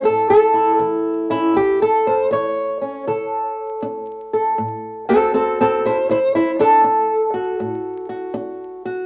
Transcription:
Already playing: A3
0.03 A2 A4
0.30 A4
0.54 E4
0.79 E3
1.30 C#4 E4
1.54 E2 G4
1.82 A4
2.07 C5
2.31 E3 C#5
2.81 C#4
3.07 D3 A4
3.82 D4
4.33 A4
4.58 A2
5.09 C4 F#4 A4
5.34 C4 A4
5.61 C4 A4
5.85 E4 C5
6.09 D3 E4 C5
6.35 E4 C5
6.59 D4 A4
6.84 D4
7.34 F#4
7.60 A2
8.09 F#4
8.34 D4
8.85 F#4

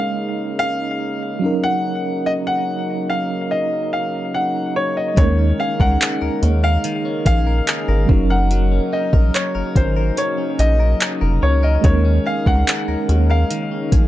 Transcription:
Already playing: C#3 G#3 A#3 C#4 D#4 A#4 F5
0.59 F5
1.39 F#3 C#4
1.44 D#4 A#4
1.64 F#5
2.26 D#5
2.47 F#5
3.10 F5
3.51 D#5
3.93 F5
4.34 F#5
4.76 C#5
4.97 D#5
5.14 D#2 D#3 G3 G#3 C#4 C#5, kick, closed hi-hat
5.19 G#3 D#4 A#4
5.38 C#4
5.59 G#4 F5
5.80 C#2 A#4 F#5, kick
6.01 G#4, clap, closed hi-hat
6.22 D#2 A#4
6.43 D#2 C#4, closed hi-hat
6.63 A#4 F5
6.84 D#3, closed hi-hat
7.05 C#4
7.26 A#1 G#4 F5, kick, closed hi-hat
7.47 A#4
7.67 G#4, clap, closed hi-hat
7.88 G#1 A#4
8.06 F#1 F#3 C#4, kick
8.10 D#4 A#4
8.30 A#4 F#5
8.51 F#3, closed hi-hat
8.72 C#4
8.93 D#4 D#5
9.13 A#1 A#4, kick
9.34 D#4 C#5, clap, closed hi-hat
9.55 G#1 A#4
9.76 G#1 C#4 C5, kick, closed hi-hat
9.96 A#4
10.17 F#3 C#5, closed hi-hat
10.38 C#4
10.59 A#1 D#4 D#5, closed hi-hat
10.80 A#4
11.00 D#4, clap, closed hi-hat
11.21 F1 A#4
11.42 C#2 C#4 C#5
11.63 A#4 D#5
11.81 D#2 C#3 D#3 G#3 C#4 C#5, kick, closed hi-hat
11.85 D#4 A#4
12.05 C#4
12.26 G#4 F5
12.46 C#2 A#4 F#5, kick
12.67 G#4, clap, closed hi-hat
12.88 D#2 A#4
13.09 D#2 C#4, closed hi-hat
13.30 A#4 F5
13.50 D#3, closed hi-hat
13.71 C#4
13.92 A#1 G#4, kick, closed hi-hat

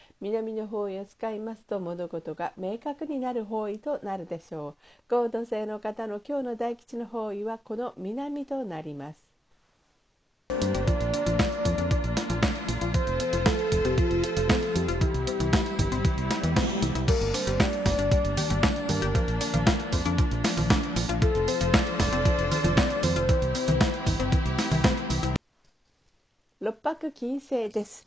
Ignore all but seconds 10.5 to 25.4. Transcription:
Already playing: A#3 D4 G4 C5
10.62 G2 G3, closed hi-hat
10.75 G1 G4, closed hi-hat
10.87 F3 F4 D5, kick, closed hi-hat
11.00 A#1, closed hi-hat
11.14 D4, closed hi-hat
11.26 A#1 F3, closed hi-hat
11.39 F4, kick, snare, closed hi-hat
11.52 closed hi-hat
11.65 F2 F3, kick, closed hi-hat
11.78 F2 D4, closed hi-hat
11.91 F3, kick, closed hi-hat
12.04 A#1, closed hi-hat
12.17 F4, snare, closed hi-hat
12.30 A#1 F3, closed hi-hat
12.43 D4, kick, snare, closed hi-hat
12.56 closed hi-hat
12.68 A#1 F3, closed hi-hat
12.81 A#1 F4, closed hi-hat
12.94 F3 A4 C5, kick, closed hi-hat
13.07 F1, closed hi-hat
13.20 C4, closed hi-hat
13.33 F1 F3, closed hi-hat
13.46 F4 A4, kick, snare, closed hi-hat
13.59 closed hi-hat
13.72 F1 F3, kick, closed hi-hat
13.85 F1 C4 G4, closed hi-hat
13.98 F3 F4, kick, closed hi-hat
14.11 F1, closed hi-hat
14.24 F4 A4, closed hi-hat
14.37 F1 F3, closed hi-hat
14.50 C4, kick, snare, closed hi-hat
14.63 closed hi-hat
14.75 F2 F3 G4, closed hi-hat
14.88 F1 F4, closed hi-hat
15.01 E3 G3 C4 E4, kick, closed hi-hat
15.14 C2, closed hi-hat
15.27 C4, closed hi-hat
15.40 C2 E3, closed hi-hat
15.53 E4, kick, snare, closed hi-hat
15.66 closed hi-hat
15.79 G1 E3, kick, closed hi-hat
15.92 G1 C4, closed hi-hat
16.05 E3, kick, closed hi-hat, swell
16.17 C2, closed hi-hat
16.31 E4, snare, closed hi-hat
16.43 E2 E3, closed hi-hat
16.56 C4, kick, snare, closed hi-hat
16.69 closed hi-hat
16.82 C2 E3, closed hi-hat
16.95 C2 E4, closed hi-hat
17.08 G3 A#3 D4 A#4, kick, closed hi-hat, crash, cabasa
17.21 G1, closed hi-hat, cabasa
17.34 D4 C5, open hi-hat, cabasa
17.47 G1 G3, closed hi-hat, cabasa
17.60 G4 D5, kick, snare, closed hi-hat, cabasa
17.73 closed hi-hat, cabasa
17.86 G1 G3 D5, kick, snare, open hi-hat, cabasa
17.99 G1 D4, closed hi-hat, cabasa
18.12 G3, kick, closed hi-hat, cabasa
18.24 G1, closed hi-hat, cabasa
18.37 G4, open hi-hat, high conga, cabasa
18.50 G1 G3, closed hi-hat, high conga, cabasa
18.63 D4, kick, snare, closed hi-hat, cabasa
18.76 closed hi-hat, cabasa
18.89 G2 G3 A#4, open hi-hat, high conga, cabasa
19.02 G1 G4, closed hi-hat, cabasa
19.15 F3, kick, closed hi-hat, cabasa
19.28 A#1, closed hi-hat, cabasa
19.41 D4, open hi-hat, cabasa
19.54 A#1 F3, closed hi-hat, high conga, cabasa
19.66 F4, kick, snare, closed hi-hat, cabasa
19.80 closed hi-hat, cabasa
19.93 F2 F3, kick, open hi-hat, cabasa
20.05 F2 D4, closed hi-hat, cabasa
20.18 F3, kick, closed hi-hat, cabasa
20.31 A#1, closed hi-hat, cabasa
20.44 F4, snare, open hi-hat, cabasa
20.57 A#1 F3, open hi-hat, high conga, cabasa
20.70 D4, kick, snare, closed hi-hat, cabasa
20.83 closed hi-hat, cabasa
20.96 A#1 F3, open hi-hat, cabasa
21.09 A#1 F4, closed hi-hat, cabasa
21.22 F3 F4 A4 C5, kick, closed hi-hat, cabasa
21.35 F1, closed hi-hat, cabasa
21.48 C4 C5, open hi-hat, cabasa
21.61 F1 F3, closed hi-hat, cabasa
21.74 F4 D5, kick, snare, closed hi-hat, cabasa
21.87 closed hi-hat, cabasa
22.00 F1 F3 D5, kick, snare, open hi-hat, cabasa
22.12 F1 C4, closed hi-hat, cabasa
22.25 F3, kick, closed hi-hat, cabasa
22.38 F1, closed hi-hat, cabasa
22.51 F4, open hi-hat, high conga, cabasa
22.64 F1 F3, closed hi-hat, high conga, cabasa
22.77 C4, kick, snare, closed hi-hat, cabasa
22.90 closed hi-hat, cabasa
23.03 F2 F3 C5, open hi-hat, high conga, cabasa
23.16 F1 F4, closed hi-hat, cabasa
23.29 E3 C4 E4 G4, kick, closed hi-hat, cabasa
23.42 C2, closed hi-hat, cabasa
23.55 C4, open hi-hat, cabasa
23.68 C2 E3, closed hi-hat, high conga, cabasa
23.81 E4, kick, snare, closed hi-hat, cabasa
23.94 closed hi-hat, cabasa
24.07 G1 E3, kick, open hi-hat, cabasa
24.20 G1 C4, closed hi-hat, cabasa
24.32 E3, kick, closed hi-hat, cabasa
24.45 C2, closed hi-hat, cabasa
24.59 E4, snare, open hi-hat, cabasa
24.71 C2 E3, open hi-hat, high conga, cabasa
24.84 C4, kick, snare, closed hi-hat, cabasa
24.97 closed hi-hat, cabasa
25.10 C2 E3, open hi-hat, cabasa
25.23 C2 E4, closed hi-hat, cabasa

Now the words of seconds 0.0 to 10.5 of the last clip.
南の方位を使いますと物事が明確になる方位となるでしょう。合同性の方の今日の大吉の方位はこの南となります。